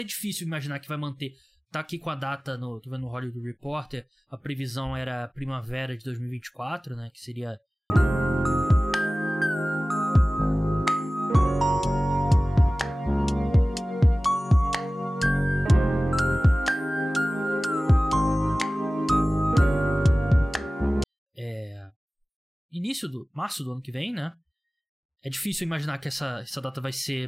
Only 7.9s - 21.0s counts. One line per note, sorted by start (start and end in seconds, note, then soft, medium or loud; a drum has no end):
7.90 11.28 G#3 medium
7.90 11.29 D#4 medium
7.90 11.30 F4 medium
7.90 11.30 G4 medium
7.96 8.62 F1 loud
7.96 11.31 D#3 medium
7.96 11.31 G#3 medium
7.96 11.31 C4 medium
7.96 11.31 F4 medium
7.96 11.32 G4 medium
7.96 8.46 F6 medium
7.96 kick loud
8.01 11.33 C5 medium
8.45 8.95 D#6 medium
8.70 8.79 G#1 soft
8.70 kick medium
8.94 9.43 G6 medium
8.94 finger snap loud
9.42 9.91 F6 medium
9.90 10.86 D#6 medium
10.15 10.24 G#1 soft
10.15 kick loud
10.38 10.81 G#1 medium
10.87 11.36 D#6 medium
10.87 finger snap loud
11.30 15.15 A#3 medium
11.30 15.16 C#4 medium
11.34 11.77 F#1 loud
11.34 15.66 C#3 medium
11.34 15.66 F#3 medium
11.34 15.66 A#3 medium
11.34 15.18 F4 medium
11.34 15.19 F#4 medium
11.34 15.66 A#4 medium
11.34 17.60 F5 medium
11.34 11.62 C#6 medium
11.34 kick loud
11.39 11.44 C5 medium
11.45 15.23 C#5 medium
11.61 14.33 A#5 medium
11.83 12.69 F#1 loud
11.83 closed hi-hat medium
12.31 kick medium
12.31 closed hi-hat medium
12.57 kick medium
12.80 12.90 C#2 soft
12.80 finger snap loud
12.80 closed hi-hat medium
13.06 13.49 C#2 medium
13.28 closed hi-hat medium
13.54 kick medium
13.77 closed hi-hat medium
14.02 kick loud
14.24 15.25 C#6 medium
14.24 closed hi-hat medium
14.51 kick loud
14.73 finger snap medium
14.73 closed hi-hat medium
15.22 15.64 F#1 medium
15.22 16.15 G6 medium
15.22 closed hi-hat medium
15.65 19.51 G#3 medium
15.65 19.52 D#4 medium
15.70 16.36 F1 loud
15.70 19.53 D#3 medium
15.70 19.53 G#3 medium
15.70 19.53 C4 medium
15.70 19.53 F4 medium
15.70 21.04 G4 medium
15.70 19.54 G4 medium
15.70 kick loud
15.70 closed hi-hat medium
15.75 19.55 C5 medium
16.13 16.19 E6 medium
16.19 16.69 F6 medium
16.19 closed hi-hat medium
16.44 16.53 G#1 medium
16.44 kick medium
16.66 17.17 G6 medium
16.66 finger snap loud
16.66 closed hi-hat medium
17.15 17.66 F6 medium
17.15 closed hi-hat medium
17.64 19.55 D#4 medium
17.64 18.14 D#6 medium
17.64 closed hi-hat medium
17.89 17.99 G#1 soft
17.89 kick loud
18.11 18.55 G#1 medium
18.11 19.12 C6 medium
18.11 closed hi-hat medium
18.60 finger snap loud
18.60 closed hi-hat medium
19.09 19.52 G#1 loud
19.09 19.59 D#6 medium
19.09 closed hi-hat medium
19.53 21.04 A#3 medium
19.53 21.04 C#4 medium
19.57 20.43 G1 loud
19.57 21.04 C#3 medium
19.57 21.04 G3 medium
19.57 21.04 A#3 medium
19.57 21.04 F4 medium
19.57 21.04 G4 medium
19.57 20.99 F6 medium
19.57 kick loud
19.57 closed hi-hat medium
19.62 21.04 C#5 medium
20.05 kick medium
20.05 closed hi-hat medium
20.32 kick medium
20.54 20.65 C#2 soft
20.54 finger snap loud
20.54 closed hi-hat medium
20.80 21.04 C#2 medium